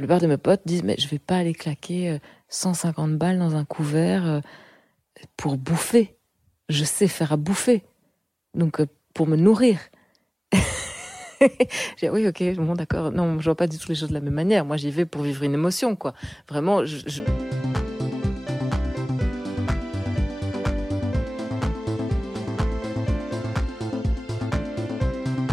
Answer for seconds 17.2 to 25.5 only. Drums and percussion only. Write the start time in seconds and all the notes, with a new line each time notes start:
17.27 kick, closed hi-hat, tambourine
17.39 closed hi-hat, tambourine
17.52 closed hi-hat, tambourine
17.64 closed hi-hat, tambourine
17.76 kick, clap, closed hi-hat, tambourine
17.88 closed hi-hat, tambourine
18.00 closed hi-hat, tambourine
18.12 closed hi-hat, tambourine
18.24 kick, closed hi-hat, tambourine
18.36 closed hi-hat, tambourine
18.48 clap, closed hi-hat, tambourine
18.60 closed hi-hat, tambourine
18.73 kick, clap, closed hi-hat, tambourine
18.85 closed hi-hat, tambourine
18.97 closed hi-hat, tambourine
19.09 closed hi-hat, tambourine
19.21 kick, closed hi-hat, tambourine
19.33 closed hi-hat, tambourine
19.45 closed hi-hat, tambourine
19.57 closed hi-hat, tambourine
19.69 kick, clap, closed hi-hat, tambourine
19.81 closed hi-hat, tambourine
19.94 closed hi-hat, tambourine
20.06 closed hi-hat, tambourine
20.18 kick, closed hi-hat, tambourine
20.30 closed hi-hat, tambourine
20.42 closed hi-hat, tambourine
20.54 clap, closed hi-hat, tambourine
20.66 kick, clap, closed hi-hat, tambourine
20.78 closed hi-hat, tambourine
20.90 closed hi-hat, tambourine
21.03 closed hi-hat, tambourine
21.14 kick, closed hi-hat, tambourine
21.27 closed hi-hat, tambourine
21.39 open hi-hat, tambourine
21.51 closed hi-hat, tambourine
21.63 kick, clap, closed hi-hat, tambourine
21.75 closed hi-hat, tambourine
21.87 open hi-hat, tambourine
21.99 closed hi-hat, tambourine
22.11 kick, closed hi-hat, tambourine
22.23 closed hi-hat, tambourine
22.35 clap, open hi-hat, tambourine
22.48 closed hi-hat, tambourine
22.60 kick, clap, closed hi-hat, tambourine
22.72 closed hi-hat, tambourine
22.84 open hi-hat, tambourine
22.96 closed hi-hat, tambourine
23.08 kick, closed hi-hat, tambourine
23.20 closed hi-hat, tambourine
23.32 open hi-hat, tambourine
23.44 closed hi-hat, tambourine
23.56 kick, clap, closed hi-hat, tambourine
23.69 closed hi-hat, tambourine
23.81 open hi-hat, tambourine
23.93 closed hi-hat, tambourine
24.05 kick, closed hi-hat, tambourine
24.17 closed hi-hat, tambourine
24.29 open hi-hat, tambourine
24.41 clap, closed hi-hat, tambourine
24.53 kick, clap, closed hi-hat, tambourine
24.65 closed hi-hat, tambourine
24.77 open hi-hat, tambourine
24.89 closed hi-hat, tambourine
25.01 kick, closed hi-hat, tambourine
25.14 closed hi-hat, tambourine
25.26 open hi-hat, tambourine
25.38 closed hi-hat, tambourine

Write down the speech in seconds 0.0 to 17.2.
plupart de mes potes disent mais je vais pas aller claquer euh, 150 balles dans un couvert euh, pour bouffer. Je sais faire à bouffer. Donc euh, pour me nourrir. j'ai oui, ok, bon, d'accord. Non, je vois pas du tout les choses de la même manière. Moi, j'y vais pour vivre une émotion, quoi. Vraiment, je,